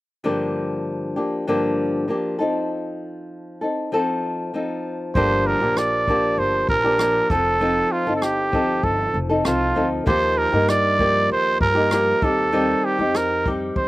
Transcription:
0.24 G2 D3 F3 A#3 D4 G4
1.16 F3 A#3 D4 G4
1.47 G2 D3 F3 A#3 D4 G4
2.08 F3 A#3 D4 G4
2.39 F3 C4 D#4 A4
3.61 C4 D#4 A4
3.92 F3 C4 D#4 A4
4.54 F3 C4 D#4 A4
5.15 G1 G2 D3 F3 A#3 D4 G4 C5, kick
5.47 A#4
5.61 A#1 F3 A#3 D4 G4
5.77 D5, cross-stick
6.08 F3 A#3 D4 G4, kick
6.38 G1 C5
6.69 A#1 A#4, kick
6.84 F3 A#3 D4 G4
6.99 F3 A#3 D4 G4, cross-stick
7.30 F1 F3 C4 D#4 A4, kick, cross-stick
7.60 F3 C4 D#4 A4
7.92 F4
8.07 G1 C4 D#4 A4
8.16 A4
8.22 G4, cross-stick
8.52 F3 C4 D#4 A4, kick
8.83 G1 A4, kick
9.14 F1
9.29 C4 D#4 A4
9.44 C2 F3 C4 D#4 F4 A4, cross-stick
9.75 D2 F3 C4 D#4 A4
10.06 D#2 D#3 F3 A#3 D#4 G4 C5, kick
10.38 A#4
10.52 G2 A#3 D#4 G4
10.69 D5, cross-stick
10.99 F3 A#3 D#4 G4, kick
11.29 D#2 C5
11.61 G2 A#4, kick
11.75 A#3 D#4 G4
11.91 F3 A#3 D#4 G4, cross-stick
12.22 D#2 G3 C4 D#4 G4 A4, kick
12.52 D#3 G3 C4 D#4 G4
12.85 G4
12.99 F2 C4 D#4 G4
13.15 A#4, cross-stick
13.45 G3 C4 D#4 G4, kick
13.76 F2 C5, kick

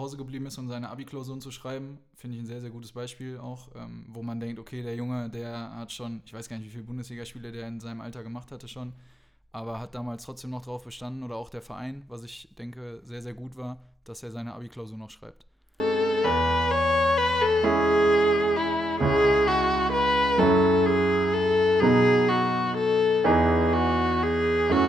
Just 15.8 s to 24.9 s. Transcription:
Already playing: G#3 C4 D#4
15.80 A4
16.24 E2 B4
16.71 C#5
17.17 B4
17.41 A4
17.63 G#3 C#4 E4 G#4
18.56 E4
19.00 C#2 G#3 C#4 E4 G#4
19.48 F#4
19.92 B4
20.38 F#2 F#3 C#4 E4 A4
20.86 G#4
21.34 A4
21.80 B2 F#3 B3 D#4 G#4
22.29 F#4
22.77 A4
23.24 E2 E3 B3 D#4 G#4
23.74 F#4
24.23 G#4
24.69 F#2 E3 A3 C#4 F#4

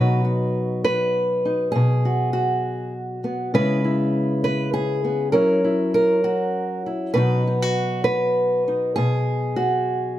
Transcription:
Already playing: B2 F#3 D#4 F#4 B4
0.25 F#4
0.84 B4
1.45 D#4
1.72 B2 G#4
2.05 F#4
2.33 F#4
3.24 B3
3.54 C#3 G#3 B3 E4 B4
3.84 E4
4.44 B4
4.74 G#4
5.04 B3
5.32 F#3 C#4 E4 A#4
5.64 E4
5.94 A#4
6.24 F#4
6.86 E4
7.14 B2 F#3 D#4 F#4 B4
7.47 D#4
7.62 F#4
8.04 B4
8.68 D#4
8.96 B2 G#4
9.56 F#4

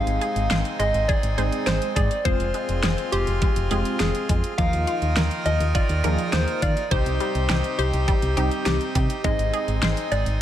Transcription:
Already playing: G#3 C4 D#4 G#4 F5
0.07 G#1, closed hi-hat
0.21 G#4, closed hi-hat
0.36 G#1, closed hi-hat
0.50 G#1 C5, snare, closed hi-hat
0.65 closed hi-hat
0.79 G#1 G#3 D#5, closed hi-hat
0.94 G#1, closed hi-hat
1.08 G#4 D5, kick, closed hi-hat
1.23 G#1, closed hi-hat
1.38 G#1 G#3 C4 D#4 G#4 C5, closed hi-hat
1.52 closed hi-hat
1.66 G#1 G#3 C5, snare, closed hi-hat
1.82 closed hi-hat
1.96 G#2 G#4 D5, kick, closed hi-hat
2.11 closed hi-hat
2.25 F1 G#3 C4 F4 G#4 C5, kick, closed hi-hat
2.40 F1, closed hi-hat
2.54 G#3, closed hi-hat
2.69 F1, closed hi-hat
2.83 F1 G#4, snare, closed hi-hat
2.98 closed hi-hat
3.12 F1 G4 C5, closed hi-hat
3.27 F1, closed hi-hat
3.42 G#3, kick, closed hi-hat
3.56 F1, closed hi-hat
3.71 F1 G#3 C4 F4 G#4, closed hi-hat
3.85 closed hi-hat
4.00 F1 G#4, snare, closed hi-hat
4.15 closed hi-hat
4.29 F2 G#3, kick, closed hi-hat
4.44 closed hi-hat
4.58 D#2 D#3 F3 A#3 D#4 F4 A#4 F5, kick, closed hi-hat
4.73 D#2, closed hi-hat
4.87 F4, closed hi-hat
5.02 D#2, closed hi-hat
5.16 D#2 A#4, snare, closed hi-hat
5.31 closed hi-hat
5.46 D#2 F3 D#5, closed hi-hat
5.60 D#2, closed hi-hat
5.75 F4 D5, kick, closed hi-hat
5.89 D#2, closed hi-hat
6.04 D#2 F3 A#3 D#4 G#4 A#4, closed hi-hat
6.19 closed hi-hat
6.33 D#2 F3 C5, snare, closed hi-hat
6.48 closed hi-hat
6.62 D#3 F4 D5, kick, closed hi-hat
6.77 closed hi-hat
6.91 C2 C3 G3 C4 D#4 G4 C5, kick, closed hi-hat
7.06 C2, closed hi-hat
7.20 G3, closed hi-hat
7.35 C2, closed hi-hat
7.49 C2 G4, snare, closed hi-hat
7.64 closed hi-hat
7.78 C2 G4 C5, closed hi-hat
7.93 C2, closed hi-hat
8.08 G3, kick, closed hi-hat
8.22 C2, closed hi-hat
8.37 C2 G3 C4 D#4 G4, closed hi-hat
8.51 closed hi-hat
8.66 C2 G4, snare, closed hi-hat
8.81 closed hi-hat
8.95 C3 G3, kick, closed hi-hat
9.10 closed hi-hat
9.24 G#1 G#3 C4 D#4 G#4 D#5, kick, closed hi-hat
9.39 G#1, closed hi-hat
9.53 G#4, closed hi-hat
9.68 G#1, closed hi-hat
9.82 G#1 C5, snare, closed hi-hat
9.97 closed hi-hat
10.12 G#1 G#3 D5, closed hi-hat
10.26 G#1, closed hi-hat

